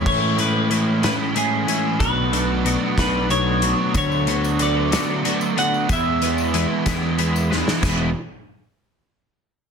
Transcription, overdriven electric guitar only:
\new Staff \with { instrumentName = "Overdriven electric guitar" } { \time 6/8 \key e \mixolydian \tempo 4. = 62 <a, e a cis' e'>8 <a, e a cis' e'>8 <a, e a cis' e'>8 <a, e a cis' e'>8 <a, e a cis' e'>8 <a, e a cis' e'>8 | <b, fis b d'>8 <b, fis b d'>8 <b, fis b d'>8 <b, fis b d'>8 <b, fis b d'>8 <b, fis b d'>8 | <d fis a d'>8 <d fis a d'>8 <d fis a d'>8 <d fis a d'>8 <d fis a d'>8 <d fis a d'>8 | <e gis b e'>8 <e gis b e'>8 <e gis b e'>8 <e gis b e'>8 <e gis b e'>8 <e gis b e'>8 |
<e gis b e'>8 r2 r8 | }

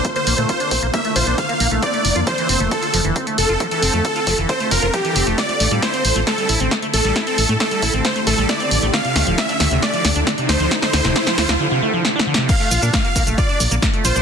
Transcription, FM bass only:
\new Staff \with { instrumentName = "FM bass" } { \clef bass \time 4/4 \key bes \lydian \tempo 4 = 135 r8 bes,,16 bes,16 r8 bes,,16 bes,,16 r8 bes,,16 bes,,16 r8 bes,,16 bes,,16 | r8 f,,16 f,16 r8 f,,16 f,,16 r8 f,,16 f,,16 r8 f,,16 f,,16 | r8 f,,16 f,16 r8 f,,16 f,,16 r8 f,,16 f,,16 r8 f,,16 f,,16 | r8 a,,16 a,16 r8 a,,16 a,,16 r8 a,,16 a,,16 r8 a,,16 a,,16 |
r8 a,,16 a,16 r8 a,,16 a,,16 r8 a,,16 a,,16 r8 a,,16 a,,16 | r8 d,16 d,,16 r8 d,16 d,16 r8 d,16 d,16 r8 d,16 d,16 | r8 d,16 d,,16 r8 d,16 d,16 r2 | r8 bes,,16 bes,16 r8 bes,,16 bes,,16 r8 bes,,16 bes,,16 r8 bes,,16 bes,,16 | }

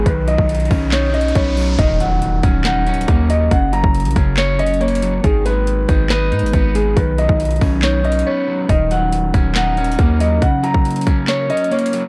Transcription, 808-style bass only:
\new Staff \with { instrumentName = "808-style bass" } { \clef bass \time 4/4 \key ees \minor \tempo 4 = 139 b,,8. b,,8. b,,4. b,,4 | ees,,4. ees,,4. ees,4 | ges,,8. ges,,8 bes,,16 ges,,2~ ges,,8 | aes,,4. aes,,4 aes,16 aes,,16 aes,,4 |
b,,8. b,,8. b,,4. r4 | ees,,4. ees,,4. ees,4 | r1 | }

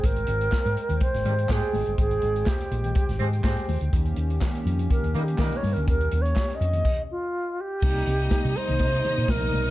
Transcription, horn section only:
\new Staff \with { instrumentName = "Horn section" } { \time 4/4 \key aes \major \tempo 4 = 123 r2 r8 <ees g c' g'>16 r16 <aes g' c'' g''>8. r16 | r2 r8 <aes c' g' c''>16 r16 <aes c' g' c''>8. r16 | r2 r8 <g bes ees' bes'>16 r16 <g bes ees' bes'>8. r16 | r1 |
r1 | }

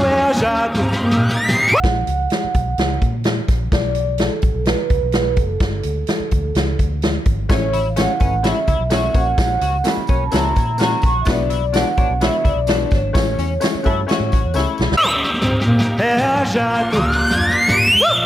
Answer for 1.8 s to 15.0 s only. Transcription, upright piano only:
\new Staff \with { instrumentName = "Upright piano" } { \time 4/4 \key fis \phrygian \tempo 4 = 127 r1 | r1 | r1 | <a cis' e' cis''>8 r8 <a cis' e' cis''>8 <a cis' e' b'>8 <a cis' e' cis''>8 r8 <a cis' e' cis''>8 <ais cis' fis' cis''>8~ |
<ais cis' fis' cis''>8 r8 <ais cis' fis' e''>8 <ais cis' fis' cis''>8 <ais cis' fis' cis''>8 r8 <ais cis' fis' ais'>8 r8 | <b d' fis' d''>8 r8 <b d' fis' d''>8 <b d' fis' cis''>8 <b d' fis' cis''>8 r8 <b d' fis' d''>8 r8 | <a cis' e' cis''>8 r8 <a cis' e' cis''>8 <a cis' e' fis'>8 <a cis' e' cis''>8 r8 <a cis' e' cis''>8 r8 | }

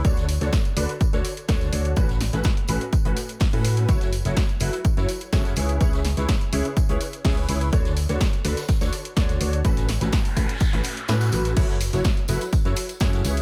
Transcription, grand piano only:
\new Staff \with { instrumentName = "Grand piano" } { \time 4/4 \key fis \minor \tempo 4 = 125 <d d' fis' a' cis''>8 r16 <d d' fis' a' cis''>16 r8 <d d' fis' a' b'>16 r8 <d d' fis' a' cis''>16 r8 <d d' fis' a' cis''>8 <d' fis' a' cis''>8 | <a, cis' fis' a' b'>8 r16 <a, cis' fis' a' b'>16 r8 <a, cis' fis' a' b'>16 r8 <a, cis' fis' a' b'>16 r8. <a, cis' fis' a' b'>8. | <fis e' fis' a' cis''>8 r16 <fis e' fis' a' cis''>16 r8 <fis e' fis' a' b'>16 r8 <fis e' fis' a' cis''>16 r8 <cis e' fis' a' cis''>8 <cis e' gis' b' cis''>8 | <cis e' gis' b' cis''>8 r16 <cis e' gis' b' cis''>16 r8 <cis e' gis' b' cis''>16 r8 <cis e' gis' b' cis''>16 r8 <cis e' gis' b' cis''>8 <e' gis' b' cis''>8 |
<d d' fis' a' cis''>8 r16 <d d' fis' a' cis''>16 r8 <d d' fis' a' b'>16 r8 <d d' fis' a' cis''>16 r8 <d d' fis' a' cis''>8 <d' fis' a' cis''>8 | <a, cis' fis' a' b'>8 r16 <a, cis' fis' a' b'>16 r8 <a, cis' fis' a' b'>16 r8 <a, cis' fis' a' b'>16 r8 <a, cis' fis' a' b'>8 <fis cis' fis' a' b'>8 | <fis e' fis' a' cis''>8 r16 <fis e' fis' a' cis''>16 r8 <fis e' fis' a' b'>16 r8 <fis e' fis' a' cis''>16 r8 <cis e' fis' a' cis''>8 <cis e' gis' b' cis''>8 | }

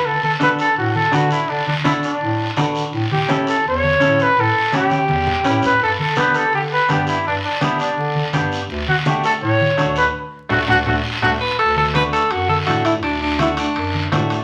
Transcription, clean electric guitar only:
\new Staff \with { instrumentName = "Clean electric guitar" } { \time 4/4 \key d \major \tempo 4 = 166 r4 <d' fis' a'>8 r4. <d' fis' b'>8 r8 | r4 <d' fis' a'>8 r4. <d' fis' b'>8 r8 | r4 <cis' e' a'>8 r4. <cis' e' a'>8 r8 | r4 <cis' e' g'>8 r4. <cis' e' b'>8 r8 |
r4 <b d' g'>8 r4. <b d' g'>8 r8 | r4 <b d' g'>8 r4. <b d' g'>8 r8 | r4 <a d' fis'>8 r4. <a d' fis'>8 r8 | r4 <a d' fis'>8 <a d' fis'>8 <a d' fis'>8 r8 <a d' fis'>8 r8 |
r4 <a d' fis'>8 r4. <a d' a'>8 r8 | r4 <a d' fis'>8 r4. <a d' fis'>8 r8 | }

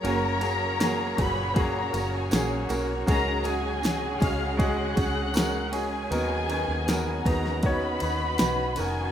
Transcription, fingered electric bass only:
\new Staff \with { instrumentName = "Fingered electric bass" } { \clef bass \time 4/4 \key fis \major \tempo 4 = 79 fis,,4. fis,,4 fis,,8 ais,,8 b,,8 | cis,4. cis,4 cis,4. | dis,8. dis,8. dis,4 dis,8 b,,8 eis,,8 | }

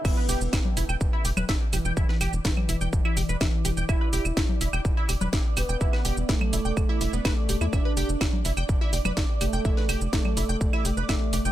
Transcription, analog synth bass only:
\new Staff \with { instrumentName = "Analog synth bass" } { \clef bass \time 4/4 \key e \phrygian \tempo 4 = 125 e,,16 r16 e,,16 e,,16 e,,16 r16 e,,16 e,,16 e,,16 r16 e,,16 e,,16 e,,16 r16 e,,16 e,,16 | e,,16 r16 e,,16 e,,16 e,,16 r16 e,,16 e,,16 e,,16 r16 e,,16 e,,16 e,,16 r16 e,,16 e,,16 | e,,16 r16 e,,16 e,,16 e,,16 r16 e,,16 e,,16 e,,16 r16 e,,16 e,,16 e,,16 r16 e,,16 e,,16 | e,,16 r16 e,,16 e,,16 e,,16 r16 e,,16 e,,16 e,,16 r16 e,,16 e,,16 e,,16 r16 e,,16 e,16 |
f,,16 r16 f,,16 f,,16 f,,16 r16 f,,16 f,,16 f,,16 r16 f,,16 f,,16 f,,16 r16 f,,16 f,,16 | f,,16 r16 f,,16 f,,16 f,,16 r16 f,,16 f,,16 f,,16 r16 f,,16 f,,16 f,,16 r16 f,,16 f,,16 | }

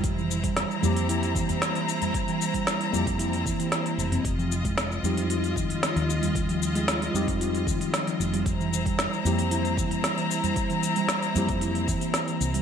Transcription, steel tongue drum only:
\new Staff \with { instrumentName = "Steel tongue drum" } { \clef bass \time 4/4 \key c \phrygian \tempo 4 = 114 r16 e8 g16 r8 g8 e'16 r16 e16 r8 e8 g16 | r16 e8 g16 r8 g8 e'16 r16 e16 e16 r16 e16 r16 c'16 | r16 f8 aes16 r8 g8 f'16 r16 ees16 r8 f8 g16 | r16 f8 aes16 r8 g8 f'16 r16 ees16 r8 f8 g16 |
r16 e8 g16 r8 g8 e'16 r16 e16 r8 e8 g16 | r16 e8 g16 r8 g8 e'16 r16 e16 r8 e8 g16 | }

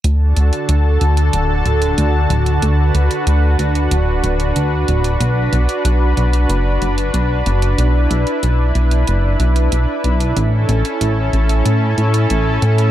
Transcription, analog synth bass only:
\new Staff \with { instrumentName = "Analog synth bass" } { \clef bass \time 4/4 \key d \major \tempo 4 = 93 d,8 d,8 d,8 d,8 d,,8 d,,8 d,8 d,,8 | d,8 d,8 d,8 d,8 d,,8 d,,8 d,8 d,,8 | b,,8 b,,8 b,,8 b,,8 fis,,8 fis,,8 b,,8 fis,,8 | b,,8 b,,8 b,,8 b,,8 fis,,8 b,,8 b,,8 b,,8 |
a,,8 a,,8 a,,8 a,,8 a,8 a,8 a,,8 a,8 | }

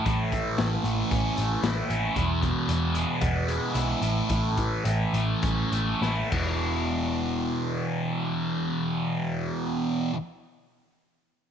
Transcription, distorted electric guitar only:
\new Staff \with { instrumentName = "Distorted electric guitar" } { \clef bass \time 4/4 \key e \major \tempo 4 = 104 a,8 e8 e8 a8 cis'8 a8 e'8 cis'8 | e,8 b,8 e8 gis8 b8 gis8 e'8 a,8 | a,8 e8 e8 a8 cis'8 a8 e'8 <e, b, e>8~ | <e, b, e>1~ |
<e, b, e>1 | }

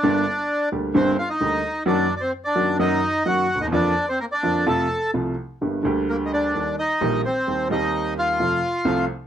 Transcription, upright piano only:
\new Staff \with { instrumentName = "Upright piano" } { \clef bass \time 4/4 \key f \mixolydian \tempo 4 = 130 <g,, g, d g bes g'>8 r4 <d, d g bes g'>8 <g,, g, d g bes g'>8 r8 <d, d g bes g'>8 r8 | <ges, ees ges bes ges'>8 r4 <ges, ees ges bes ges'>8 <ges, ees ges bes ges'>8 r8 <ges, ees ges bes ges'>8 r32 d,32 ees,32 e,32 | <f, d f bes f'>8 r4 <f, d f bes f'>8 <f, c f a f'>8 r8 <c, c f a f'>8 r8 | \key g \minor <g,, g, d g bes g'>8 <d, d g bes g'>4. <ees, ees g bes g'>8 r8 <bes,, bes, ees g bes g'>8 r8 |
<ees, ees g c' g'>8 <ees, ees g c' g'>4. <f, c f a f'>8 r8 <c, c f a f'>8 r8 | }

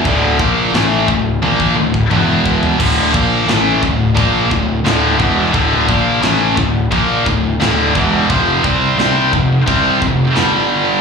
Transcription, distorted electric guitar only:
\new Staff \with { instrumentName = "Distorted electric guitar" } { \clef bass \time 4/4 \key d \minor \tempo 4 = 87 <d, a, d>8 <bes, f bes>8 <a, e a>8 <d, a,>8 <bes, f bes>8 <d, a,>8 <e, b, e>4 | <d, a, d>8 <bes, f bes>8 <a, e a>8 <d, a,>8 <bes, f bes>8 <d, a,>8 <d, a, d>8 <e, b, e>8 | <d, a, d>8 <bes, f bes>8 <a, e a>8 <d, a,>8 <bes, f bes>8 <d, a,>8 <d, a, d>8 <e, b, e>8 | <f, c f>8 <c g c'>8 <c g c'>8 <f, c>8 <c g c'>8 <f, c>8 <g, d g>4 | }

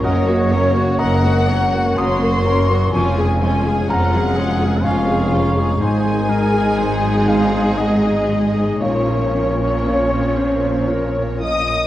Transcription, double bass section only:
\new Staff \with { instrumentName = "Double bass section" } { \clef bass \time 3/4 \key des \major \tempo 4 = 62 ges,,4 ges,,4 ges,,4 | f,,4 f,,4 f,,4 | aes,,2. | bes,,2. | }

